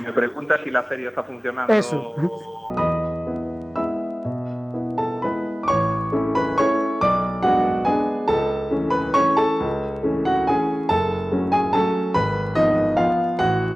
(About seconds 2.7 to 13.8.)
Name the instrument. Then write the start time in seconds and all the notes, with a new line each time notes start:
grand piano
Already playing: B3 F#4
2.77 E2 D#5 B5 D#6
3.27 B3 E4
3.76 G#3 B3 E4 E5 B5 E6
4.25 B2
4.74 B3 E4
4.98 A4 A5
5.22 G#3 B3 E4 B4 B5
5.63 D6
5.68 A1 C#5 C#6
6.12 A3 C#4 E4
6.35 B4 B5
6.57 A3 C#4 E4 C#5 C#6
7.01 B1 D5 D6
7.42 G#3 B3 D4 F#4 F#5
7.85 G#3 B3 D4 G#4 G#5
8.28 C#2 A4 A5
8.71 E3 A3 C#4
8.91 B4 B5
9.14 E3 A3 C#4 C#5 C#6
9.37 A4 A5
9.60 C#2
10.03 E3 A3 C#4
10.25 F#4 F#5
10.47 E3 A3 C#4 G#4 G#5
10.89 F#1 A4 A5
11.32 F#3 A3 C#4
11.52 G#4 G#5
11.73 F#3 A3 C#4 A4 A5
12.14 G#1 B4 B5
12.55 F3 B3 D#4 D#5
12.97 F3 B3 F4 F5
13.39 A1 F#4 F#5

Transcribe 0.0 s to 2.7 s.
Me preguntas si la feria está funcionando. Eso.